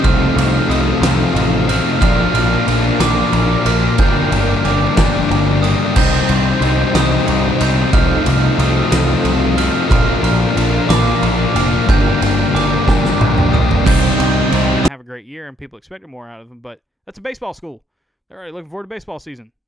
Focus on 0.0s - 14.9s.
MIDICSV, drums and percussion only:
0, 0, Header, 1, 2, 480
1, 0, Start_track
1, 0, Key_signature, -3, "minor"
1, 0, Tempo, 657895
1, 31, Time_signature, 6, 3, 24, 8
1, 10856, End_track
2, 0, Start_track
2, 0, Title_t, "Drums"
2, 31, Note_on_c, 9, 51, 108
2, 32, Note_on_c, 9, 36, 126
2, 104, Note_off_c, 9, 51, 0
2, 105, Note_off_c, 9, 36, 0
2, 280, Note_on_c, 9, 51, 87
2, 353, Note_off_c, 9, 51, 0
2, 519, Note_on_c, 9, 51, 98
2, 592, Note_off_c, 9, 51, 0
2, 754, Note_on_c, 9, 38, 114
2, 754, Note_on_c, 9, 51, 118
2, 827, Note_off_c, 9, 38, 0
2, 827, Note_off_c, 9, 51, 0
2, 994, Note_on_c, 9, 51, 103
2, 1067, Note_off_c, 9, 51, 0
2, 1234, Note_on_c, 9, 51, 89
2, 1307, Note_off_c, 9, 51, 0
2, 1472, Note_on_c, 9, 36, 125
2, 1473, Note_on_c, 9, 51, 127
2, 1545, Note_off_c, 9, 36, 0
2, 1546, Note_off_c, 9, 51, 0
2, 1713, Note_on_c, 9, 51, 88
2, 1786, Note_off_c, 9, 51, 0
2, 1953, Note_on_c, 9, 51, 97
2, 2026, Note_off_c, 9, 51, 0
2, 2192, Note_on_c, 9, 38, 109
2, 2192, Note_on_c, 9, 51, 119
2, 2265, Note_off_c, 9, 38, 0
2, 2265, Note_off_c, 9, 51, 0
2, 2429, Note_on_c, 9, 51, 102
2, 2502, Note_off_c, 9, 51, 0
2, 2668, Note_on_c, 9, 51, 84
2, 2741, Note_off_c, 9, 51, 0
2, 2905, Note_on_c, 9, 51, 116
2, 2909, Note_on_c, 9, 36, 122
2, 2978, Note_off_c, 9, 51, 0
2, 2982, Note_off_c, 9, 36, 0
2, 3153, Note_on_c, 9, 51, 88
2, 3226, Note_off_c, 9, 51, 0
2, 3391, Note_on_c, 9, 51, 87
2, 3464, Note_off_c, 9, 51, 0
2, 3628, Note_on_c, 9, 38, 127
2, 3628, Note_on_c, 9, 51, 99
2, 3630, Note_on_c, 9, 36, 89
2, 3701, Note_off_c, 9, 38, 0
2, 3701, Note_off_c, 9, 51, 0
2, 3703, Note_off_c, 9, 36, 0
2, 3876, Note_on_c, 9, 51, 92
2, 3949, Note_off_c, 9, 51, 0
2, 4113, Note_on_c, 9, 51, 75
2, 4186, Note_off_c, 9, 51, 0
2, 4347, Note_on_c, 9, 49, 125
2, 4351, Note_on_c, 9, 36, 126
2, 4420, Note_off_c, 9, 49, 0
2, 4424, Note_off_c, 9, 36, 0
2, 4588, Note_on_c, 9, 51, 77
2, 4661, Note_off_c, 9, 51, 0
2, 4830, Note_on_c, 9, 51, 93
2, 4903, Note_off_c, 9, 51, 0
2, 5071, Note_on_c, 9, 38, 114
2, 5071, Note_on_c, 9, 51, 121
2, 5144, Note_off_c, 9, 38, 0
2, 5144, Note_off_c, 9, 51, 0
2, 5309, Note_on_c, 9, 51, 98
2, 5382, Note_off_c, 9, 51, 0
2, 5549, Note_on_c, 9, 51, 86
2, 5622, Note_off_c, 9, 51, 0
2, 5786, Note_on_c, 9, 51, 126
2, 5788, Note_on_c, 9, 36, 123
2, 5859, Note_off_c, 9, 51, 0
2, 5861, Note_off_c, 9, 36, 0
2, 6027, Note_on_c, 9, 51, 87
2, 6100, Note_off_c, 9, 51, 0
2, 6270, Note_on_c, 9, 51, 94
2, 6343, Note_off_c, 9, 51, 0
2, 6509, Note_on_c, 9, 38, 117
2, 6509, Note_on_c, 9, 51, 121
2, 6582, Note_off_c, 9, 38, 0
2, 6582, Note_off_c, 9, 51, 0
2, 6747, Note_on_c, 9, 51, 98
2, 6820, Note_off_c, 9, 51, 0
2, 6989, Note_on_c, 9, 51, 86
2, 7062, Note_off_c, 9, 51, 0
2, 7230, Note_on_c, 9, 36, 127
2, 7234, Note_on_c, 9, 51, 125
2, 7303, Note_off_c, 9, 36, 0
2, 7307, Note_off_c, 9, 51, 0
2, 7470, Note_on_c, 9, 51, 83
2, 7543, Note_off_c, 9, 51, 0
2, 7713, Note_on_c, 9, 51, 94
2, 7786, Note_off_c, 9, 51, 0
2, 7954, Note_on_c, 9, 38, 114
2, 7954, Note_on_c, 9, 51, 113
2, 8027, Note_off_c, 9, 38, 0
2, 8027, Note_off_c, 9, 51, 0
2, 8192, Note_on_c, 9, 51, 90
2, 8265, Note_off_c, 9, 51, 0
2, 8433, Note_on_c, 9, 51, 82
2, 8506, Note_off_c, 9, 51, 0
2, 8673, Note_on_c, 9, 36, 127
2, 8676, Note_on_c, 9, 51, 114
2, 8746, Note_off_c, 9, 36, 0
2, 8749, Note_off_c, 9, 51, 0
2, 8917, Note_on_c, 9, 51, 84
2, 8990, Note_off_c, 9, 51, 0
2, 9164, Note_on_c, 9, 51, 85
2, 9237, Note_off_c, 9, 51, 0
2, 9395, Note_on_c, 9, 36, 86
2, 9398, Note_on_c, 9, 38, 77
2, 9468, Note_off_c, 9, 36, 0
2, 9471, Note_off_c, 9, 38, 0
2, 9519, Note_on_c, 9, 38, 65
2, 9592, Note_off_c, 9, 38, 0
2, 9639, Note_on_c, 9, 48, 101
2, 9712, Note_off_c, 9, 48, 0
2, 9759, Note_on_c, 9, 47, 81
2, 9832, Note_off_c, 9, 47, 0
2, 9881, Note_on_c, 9, 45, 103
2, 9954, Note_off_c, 9, 45, 0
2, 10003, Note_on_c, 9, 43, 94
2, 10075, Note_off_c, 9, 43, 0
2, 10116, Note_on_c, 9, 36, 127
2, 10120, Note_on_c, 9, 57, 118
2, 10189, Note_off_c, 9, 36, 0
2, 10193, Note_off_c, 9, 57, 0
2, 10359, Note_on_c, 9, 51, 89
2, 10432, Note_off_c, 9, 51, 0
2, 10596, Note_on_c, 9, 51, 95
2, 10669, Note_off_c, 9, 51, 0
2, 10856, End_track
0, 0, End_of_file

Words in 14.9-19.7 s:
have a great year, and people expected more out of them. But that's a baseball school. They're already looking forward to baseball season.